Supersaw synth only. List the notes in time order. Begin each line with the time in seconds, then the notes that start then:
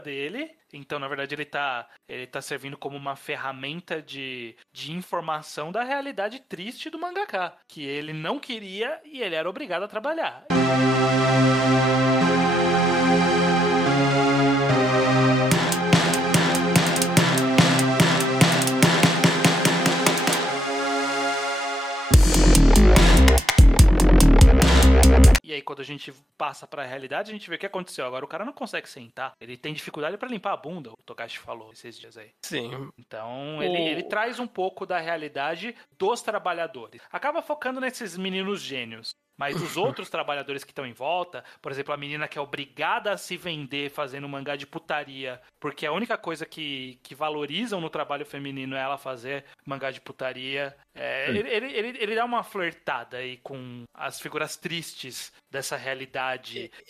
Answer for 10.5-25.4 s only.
Already playing: C4
10.55 C3 G4 E5
12.21 F3 G#4 G5
13.86 C#3 C#4 F5
14.69 C3 C4 G4 D#5
15.51 F3 C4 G#4 G5
17.17 C3 G4 E5
18.82 F3 C4 G#4 G5
20.48 C#3 C#4 F5